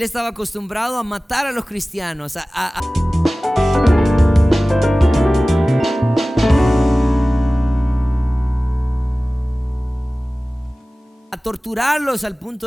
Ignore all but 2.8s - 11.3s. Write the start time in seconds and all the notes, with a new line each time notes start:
Already playing: B3 D4 F#4 G4 B5
2.82 closed hi-hat
2.95 E1, closed hi-hat
3.13 E2, closed hi-hat
3.25 snare
3.43 A4 F#5, closed hi-hat
3.56 F#1 G4 E5 D6, open hi-hat
3.73 D4 B4, closed hi-hat
3.79 F#6
3.83 G1 A#3 D4, kick, closed hi-hat
3.89 F4 G#4
3.98 A4
4.05 closed hi-hat
4.18 kick, closed hi-hat
4.35 kick, closed hi-hat
4.51 F4 D5, snare
4.69 E4 C5, closed hi-hat
4.81 D4 A#4, closed hi-hat
5.01 A3 F4 G4 A#4, kick, closed hi-hat
5.11 A#3 D4, closed hi-hat
5.15 C2 E4 F#4 A4
5.25 G4
5.34 closed hi-hat
5.48 E2 E4 G4, closed hi-hat
5.68 C3 C4 E4, closed hi-hat
5.80 A#5, muted fingered electric bass stroke, snare
6.02 A#2
6.17 snare
6.37 A1, snare
6.43 A3
6.48 B1 C#4 B5, kick, floor tom, open hi-hat
6.53 D4
6.58 F#4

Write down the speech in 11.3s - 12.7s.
a, torturarlos al punto